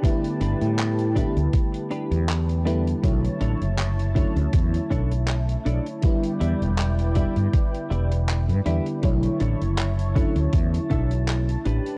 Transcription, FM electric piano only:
X:1
M:4/4
L:1/8
Q:"Swing 16ths" 1/4=80
K:Bm
V:1 name="FM electric piano"
[D,G,A,B,E]3 [D,G,A,B,E]4 [D,G,A,B,E] | [D,F,A,Ec]3 [D,F,A,CE] z4 | [D,G,B,E]3 [D,G,B,E]4 [D,G,B,E] | [D,F,A,Ec]3 [D,F,A,CE] z4 |]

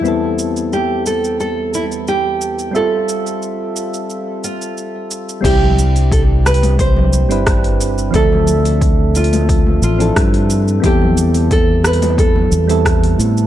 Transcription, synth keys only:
X:1
M:4/4
L:1/16
Q:1/4=89
K:C
V:1 name="Synth keys"
[E,,G,B,CEA]16 | [G,CFAe]16 | [G,CDEG]8- [G,CDEG]3 [G,CDEB] z4 | [F,CDAe]8- [F,CDAe]3 [F,CDEA] z4 |
[G,B,CEA]8- [G,B,CEA]3 [G,B,CEA] z4 |]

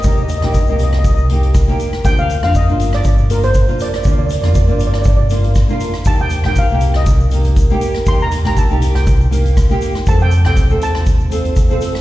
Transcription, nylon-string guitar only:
X:1
M:4/4
L:1/16
Q:"Swing 16ths" 1/4=120
K:Bb
V:1 name="Nylon-string guitar"
[B,EG]2 z [B,EG] z [B,EG]3 z2 [B,EG]2 z [B,EG]2 z | [B,DF]2 z [B,DF] z [B,DF]3 z2 [B,DF]2 z [B,DF]2 z | [B,DF]2 z [B,DF] z [B,DF]3 z2 [B,DF]2 z [B,DF]2 z | [B,EG]2 z [B,EG] z [B,EG]3 z2 [B,EG]2 z [B,EG]2 z |
[B,EG]2 z [B,EG] z [B,EG]3 z2 [B,EG]2 z [B,EG]2 z | [CFA]2 z [CFA] z [CFA]3 z2 [CFA]2 z [CFA]2 z |]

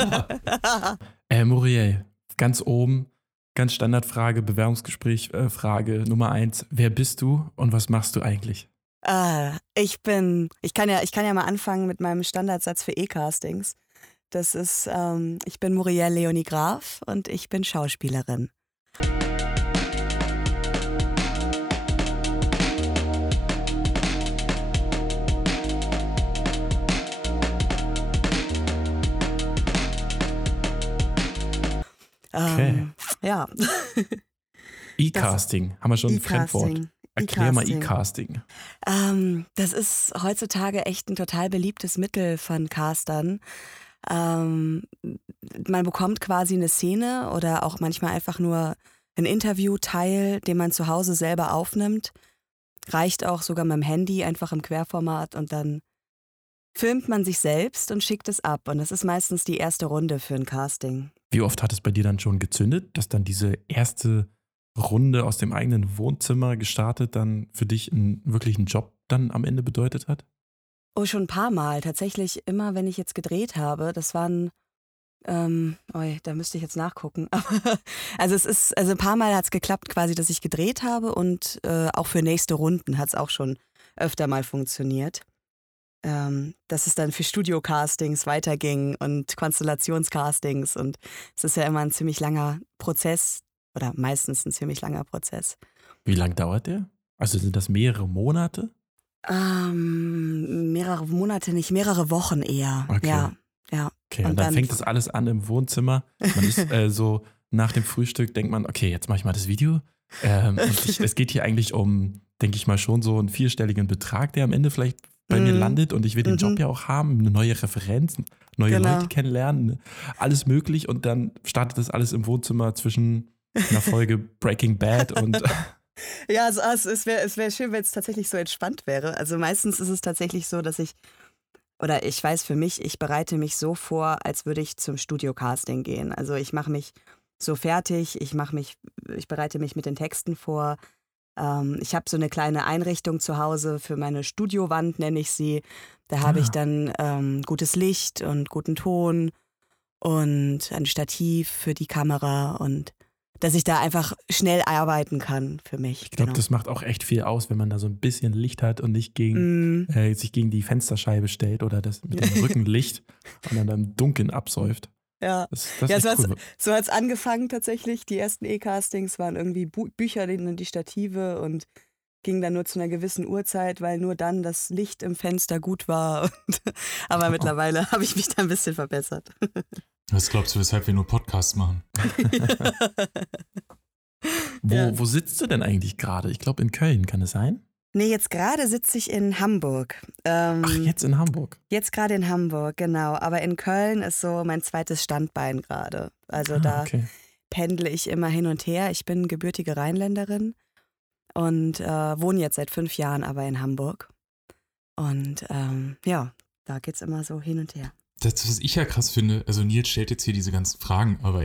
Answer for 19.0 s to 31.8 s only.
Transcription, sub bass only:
X:1
M:4/4
L:1/8
Q:"Swing 16ths" 1/4=168
K:Ebm
V:1 name="Sub bass" clef=bass
E,,,4 z A,,,3 | E,,,4- E,,, B,,, z2 | E,,,4 z E,,3 | E,,,4 F,,, E,,,3 |
E,,,4 z A,,,3 | E,,,4 z2 B,,,2 | E,,,4 z E,,3 | E,,,4 F,,, E,,,3 |
E,,,4 z A,,,3 |]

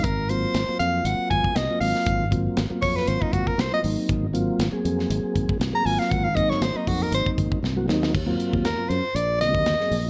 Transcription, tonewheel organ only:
X:1
M:4/4
L:1/16
Q:"Swing 16ths" 1/4=119
K:Abmix
V:1 name="Tonewheel organ"
z2 [G,B,CF]3 [G,B,CF]6- [G,B,CF] z [G,B,CF] [G,B,CF]2- | [G,B,CF] z [G,B,CF]3 [G,B,CF]6- [G,B,CF] z [G,B,CF] [G,B,CE]2- | [G,B,CE] z [G,B,CF]3 [G,B,CA]6- [G,B,CA] z [G,B,CA] [G,B,CF]2- | [G,B,CF] z [G,B,CE]3 [G,B,CE]6- [G,B,CE] z [G,B,CG] [G,B,CE]2 |
[K:Eb] z [_G,B,CF]3 z [G,B,CF]2 [CF] z2 [D,G,B,C]3 [G,B,CA]2 [CF] |]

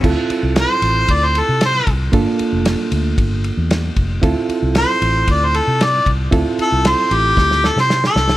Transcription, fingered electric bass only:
X:1
M:4/4
L:1/16
Q:1/4=114
K:Dm
V:1 name="Fingered electric bass" clef=bass
D,, z2 C,,2 z A,,,2 D,,3 C,3 C,,2 | G,,, z2 F,,,2 z D,,2 G,,,3 E,,3 F,,,2 | D,, z2 C,,2 z A,,,2 D,,3 C,3 C,,2 | D,, z2 C,,2 z A,,,2 D,,3 C,3 C,,2 |]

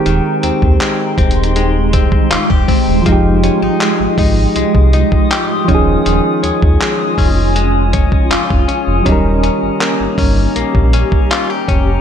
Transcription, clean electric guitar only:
X:1
M:4/4
L:1/16
Q:1/4=80
K:Ebmix
V:1 name="Clean electric guitar"
E,2 C2 A,2 C2 A,2 C2 F G C2 | F,2 D E A,2 E2 A,2 E2 G2 E,2 | E,2 D2 A,2 D2 A,2 D2 F2 D2 | E,2 D2 B,2 D2 B,2 D2 F G D2 |]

